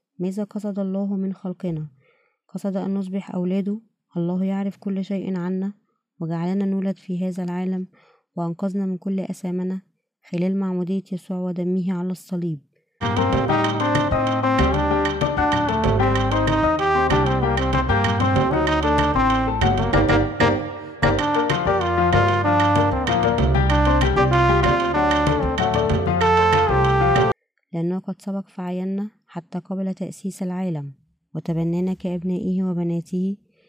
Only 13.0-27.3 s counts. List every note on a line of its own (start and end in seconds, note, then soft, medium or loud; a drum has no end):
13.00 13.29 G2 medium
13.00 13.19 A#3 medium
13.00 13.12 G4 medium
13.00 13.12 G5 medium
13.00 13.12 G6 medium
13.00 high conga soft
13.00 low conga medium
13.00 high timbale loud
13.00 claves medium
13.17 13.43 A#3 medium
13.17 13.48 C4 medium
13.17 13.43 A#4 medium
13.17 13.43 A#5 medium
13.17 high conga soft
13.17 low conga medium
13.17 high timbale medium
13.33 14.06 A2 medium
13.33 high conga medium
13.33 high timbale medium
13.33 low timbale medium
13.48 13.75 G3 medium
13.48 13.72 D#4 loud
13.48 13.75 G4 medium
13.48 13.75 G5 medium
13.48 high conga medium
13.64 high conga soft
13.64 high timbale medium
13.64 claves medium
13.72 13.82 D#4 medium
13.80 14.06 C4 medium
13.80 14.11 D4 medium
13.80 14.06 C5 medium
13.80 14.06 C6 medium
13.80 high conga soft
13.80 high timbale medium
13.95 high conga medium
13.95 high timbale medium
13.95 low timbale medium
13.95 claves medium
14.11 14.55 A2 medium
14.11 14.41 C4 medium
14.11 14.37 D#4 medium
14.11 14.37 D#5 medium
14.11 14.38 D#6 medium
14.27 high conga soft
14.27 high timbale medium
14.43 14.56 C4 medium
14.43 14.76 C4 loud
14.43 14.56 C5 medium
14.43 14.56 C6 medium
14.43 high conga soft
14.58 15.32 D2 medium
14.58 14.85 G3 medium
14.58 14.85 G4 medium
14.58 14.85 G5 medium
14.58 high conga medium
14.58 high timbale medium
14.58 low timbale medium
14.58 claves medium
14.74 15.10 D4 loud
14.74 high conga medium
14.74 high timbale medium
14.90 15.16 G3 medium
14.90 15.16 G4 medium
14.90 15.16 G5 medium
14.90 high conga soft
15.05 high conga soft
15.05 high timbale medium
15.05 claves medium
15.21 15.34 D4 medium
15.21 15.34 D5 medium
15.21 15.35 D6 medium
15.21 high conga medium
15.21 high timbale medium
15.21 low timbale medium
15.37 15.81 D2 medium
15.37 15.71 D4 medium
15.37 15.63 F#4 medium
15.37 15.63 F#5 medium
15.37 15.63 F#6 medium
15.37 high conga soft
15.52 high conga soft
15.52 low conga medium
15.52 high timbale medium
15.52 claves medium
15.68 15.94 A3 medium
15.68 16.00 A3 medium
15.68 15.94 A4 medium
15.68 15.95 A5 medium
15.68 high conga soft
15.68 low conga medium
15.68 high timbale medium
15.84 16.57 G#1 medium
15.84 high conga medium
15.84 high timbale medium
15.84 low timbale medium
15.99 16.25 G3 medium
15.99 16.33 C4 medium
15.99 16.26 G4 medium
15.99 16.26 G5 medium
16.15 high conga soft
16.15 high timbale medium
16.15 claves medium
16.31 16.57 C4 medium
16.31 16.47 D#4 medium
16.31 16.57 C5 medium
16.31 16.58 C6 medium
16.31 high conga soft
16.31 high timbale medium
16.47 16.77 D#4 loud
16.47 high conga medium
16.47 high timbale medium
16.47 low timbale medium
16.47 claves medium
16.63 17.07 D#2 medium
16.63 16.89 D#4 medium
16.63 16.89 D#5 medium
16.63 16.89 D#6 medium
16.79 17.08 G4 loud
16.79 high conga soft
16.79 high timbale medium
16.95 17.08 C4 medium
16.95 17.08 C5 medium
16.95 17.08 C6 medium
16.95 high conga soft
17.10 17.83 C2 medium
17.10 17.37 G3 medium
17.10 17.28 D4 medium
17.10 17.37 G4 medium
17.10 17.37 G5 medium
17.10 high conga medium
17.10 high timbale medium
17.10 low timbale medium
17.10 claves medium
17.26 17.45 C4 medium
17.26 high timbale medium
17.42 17.68 G3 medium
17.42 17.58 A#3 loud
17.42 17.68 G4 medium
17.42 17.68 G5 medium
17.42 high conga soft
17.57 17.73 C4 medium
17.57 high conga soft
17.57 high timbale medium
17.57 claves medium
17.73 17.86 C4 medium
17.73 17.81 C4 medium
17.73 17.86 C5 medium
17.73 17.87 C6 medium
17.73 high conga medium
17.73 high timbale medium
17.73 low timbale medium
17.89 18.33 G2 medium
17.89 18.21 A#3 loud
17.89 18.15 G4 medium
17.89 18.15 G5 medium
17.89 18.15 G6 medium
17.89 high conga soft
18.04 high conga soft
18.04 low conga medium
18.04 high timbale loud
18.04 claves medium
18.20 18.53 C4 loud
18.20 18.46 C4 medium
18.20 18.46 C5 medium
18.20 18.47 C6 medium
18.20 high conga soft
18.20 low conga medium
18.20 high timbale medium
18.35 19.09 D2 medium
18.35 high conga medium
18.35 high timbale medium
18.35 low timbale medium
18.51 18.78 F#3 medium
18.51 18.67 D#4 medium
18.51 18.78 F#4 medium
18.51 18.78 F#5 medium
18.51 high conga medium
18.67 18.82 D#4 loud
18.67 high conga soft
18.67 high timbale medium
18.67 claves medium
18.82 19.09 A3 medium
18.82 19.12 D4 loud
18.82 19.09 A4 medium
18.82 19.10 A5 medium
18.82 high conga soft
18.82 high timbale medium
18.98 high conga medium
18.98 high timbale medium
18.98 low timbale medium
18.98 claves medium
19.14 19.58 A1 medium
19.14 19.48 C4 loud
19.14 19.41 C4 medium
19.14 19.41 C5 medium
19.14 19.41 C6 medium
19.30 high conga soft
19.30 high timbale medium
19.46 19.60 A3 medium
19.46 19.60 A4 medium
19.46 19.60 A5 medium
19.46 high conga soft
19.61 19.91 G1 medium
19.61 19.88 F#3 medium
19.61 19.88 F#4 medium
19.61 19.88 F#5 medium
19.61 high conga medium
19.61 high timbale medium
19.61 low timbale medium
19.61 claves medium
19.77 19.92 A#3 medium
19.77 high conga medium
19.77 high timbale medium
19.93 20.05 G1 medium
19.93 20.01 A#3 medium
19.93 20.04 G4 medium
19.93 20.03 A#4 medium
19.93 20.03 D5 medium
19.93 high conga medium
19.93 high timbale loud
19.93 claves medium
20.08 20.20 G1 medium
20.08 20.17 A#3 medium
20.08 20.19 G4 loud
20.08 20.19 A#4 medium
20.08 20.19 D5 medium
20.08 high conga medium
20.08 high timbale loud
20.08 claves medium
20.40 20.52 G1 loud
20.40 20.48 A#3 loud
20.40 20.51 G4 loud
20.40 20.51 A#4 loud
20.40 20.50 D5 loud
20.40 high conga medium
20.40 high timbale medium
20.40 claves medium
21.03 21.15 G1 medium
21.03 21.10 A#3 medium
21.03 21.14 G4 medium
21.03 21.13 A#4 medium
21.03 21.13 D5 medium
21.03 high conga medium
21.03 high timbale medium
21.03 claves loud
21.19 21.48 D4 loud
21.19 high conga soft
21.19 high timbale loud
21.19 claves medium
21.34 21.48 A#3 medium
21.34 21.48 A#4 medium
21.34 21.48 D5 medium
21.34 high conga soft
21.34 high timbale medium
21.50 21.63 F3 medium
21.50 21.63 F4 medium
21.50 21.64 F5 medium
21.50 high conga medium
21.50 high timbale loud
21.50 low timbale medium
21.50 claves medium
21.65 22.10 F2 medium
21.65 21.92 A#3 medium
21.65 21.83 G4 loud
21.65 21.92 A#4 medium
21.65 21.92 D5 medium
21.81 22.12 F4 loud
21.81 high conga soft
21.81 high timbale medium
21.97 22.10 F3 medium
21.97 22.11 F4 medium
21.97 22.11 F5 medium
21.97 high conga soft
22.13 22.86 G2 medium
22.13 22.39 A#3 medium
22.13 22.42 F4 loud
22.13 22.39 A#4 medium
22.13 22.40 D5 medium
22.13 high conga medium
22.13 high timbale medium
22.13 low timbale medium
22.13 claves medium
22.28 high timbale medium
22.44 22.71 F3 medium
22.44 22.88 D4 loud
22.44 22.71 F4 medium
22.44 22.71 F5 medium
22.44 high conga soft
22.60 high conga soft
22.60 high timbale medium
22.60 claves medium
22.76 23.02 A#3 medium
22.76 23.02 A#4 medium
22.76 23.03 D5 medium
22.76 high conga loud
22.76 high timbale medium
22.76 low timbale medium
22.91 23.35 D2 medium
22.91 23.09 C4 medium
22.91 high conga soft
23.07 23.21 F3 medium
23.07 23.39 A#3 medium
23.07 23.21 F4 medium
23.07 23.21 F5 medium
23.07 high conga soft
23.07 low conga medium
23.07 high timbale loud
23.07 claves medium
23.23 23.49 A#3 medium
23.23 23.49 A#4 medium
23.23 23.50 D5 medium
23.23 high conga soft
23.23 low conga medium
23.23 high timbale medium
23.38 24.12 C2 loud
23.38 high conga medium
23.38 high timbale medium
23.38 low timbale medium
23.54 23.80 G3 medium
23.54 23.80 G4 medium
23.54 23.81 G5 medium
23.54 high conga medium
23.70 24.00 D4 loud
23.70 high conga soft
23.70 high timbale medium
23.70 claves medium
23.85 23.99 C4 medium
23.85 23.99 C5 medium
23.85 23.99 D5 medium
23.85 high conga soft
23.85 high timbale medium
24.01 24.15 G3 medium
24.01 24.15 G4 medium
24.01 24.15 G5 medium
24.01 high conga medium
24.01 high timbale medium
24.01 low timbale medium
24.01 claves medium
24.16 24.61 C2 medium
24.16 24.43 C4 medium
24.16 24.24 G4 loud
24.16 24.43 C5 medium
24.16 24.43 D5 medium
24.32 24.62 F4 loud
24.32 high conga soft
24.32 high timbale medium
24.48 24.62 G3 medium
24.48 24.62 G4 medium
24.48 24.62 G5 medium
24.48 high conga soft
24.63 25.37 D2 medium
24.63 24.90 C4 medium
24.63 24.93 F4 loud
24.63 24.90 C5 medium
24.63 24.90 D5 medium
24.63 high conga medium
24.63 high timbale medium
24.63 low timbale medium
24.63 claves medium
24.80 high timbale medium
24.94 25.21 F#3 medium
24.94 25.44 D4 loud
24.94 25.22 F#4 medium
24.94 25.22 F#5 medium
24.94 high conga soft
25.11 high conga soft
25.11 high timbale medium
25.11 claves medium
25.27 25.53 A3 medium
25.27 25.53 A4 medium
25.27 25.53 D5 medium
25.27 high conga loud
25.27 high timbale medium
25.27 low timbale medium
25.42 25.87 D2 medium
25.42 25.58 C4 medium
25.42 high conga soft
25.58 25.72 F#3 medium
25.58 25.88 A3 medium
25.58 25.72 F#4 medium
25.58 25.72 F#5 medium
25.58 high conga soft
25.58 low conga medium
25.58 high timbale medium
25.58 claves medium
25.74 26.01 A3 medium
25.74 26.01 A4 medium
25.74 26.01 D5 medium
25.74 high conga soft
25.74 low conga medium
25.74 high timbale medium
25.89 26.63 F2 medium
25.89 high conga medium
25.89 high timbale medium
25.89 low timbale medium
26.06 26.32 F3 medium
26.06 26.32 F4 medium
26.06 26.32 F5 medium
26.06 high conga medium
26.21 26.71 A4 loud
26.21 high conga soft
26.21 high timbale medium
26.21 claves medium
26.37 26.51 A3 medium
26.37 26.51 A4 medium
26.37 26.51 C5 medium
26.37 high conga soft
26.37 high timbale medium
26.53 26.66 F3 medium
26.53 26.66 F4 medium
26.53 26.67 F5 medium
26.53 high conga loud
26.53 high timbale loud
26.53 low timbale medium
26.53 claves medium
26.68 27.12 C2 medium
26.68 26.95 A3 medium
26.68 27.32 G4 loud
26.68 26.95 A4 medium
26.68 26.95 C5 medium
26.84 high conga soft
26.84 high timbale medium
27.00 27.13 F3 medium
27.00 27.13 F4 medium
27.00 27.14 F5 medium
27.00 high conga soft
27.16 27.32 A#1 medium
27.16 27.32 A3 medium
27.16 27.32 A4 medium
27.16 27.32 C5 medium
27.16 high conga medium
27.16 high timbale medium
27.16 low timbale medium
27.16 claves medium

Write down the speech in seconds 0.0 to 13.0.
ماذا قصد الله من خلقنا؟ قصد أن نصبح أولاده. الله يعرف كل شيء عنا وجعلنا نولد في هذا العالم وأنقذنا من كل أثامنا خلال معمودية يسوع ودمه على الصليب.